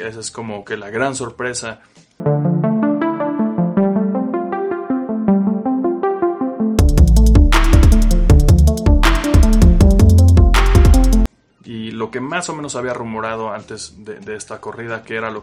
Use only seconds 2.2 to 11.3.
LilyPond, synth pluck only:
\new Staff \with { instrumentName = "Synth pluck" } { \time 4/4 \key d \minor \tempo 4 = 159 <d f a d' e'>8 f8 a8 d'8 e'8 d'8 a8 f8 | g8 a8 c'8 f'8 g'8 f'8 c'8 a8 | g8 a8 c'8 f'8 g'8 f'8 c'8 a8 | d8 f8 a8 d'8 e'8 d'8 a8 f8 |
d8 f8 a8 d'8 e'8 d'8 a8 f8 | g8 a8 c'8 f'8 g'8 f'8 c'8 a8 | }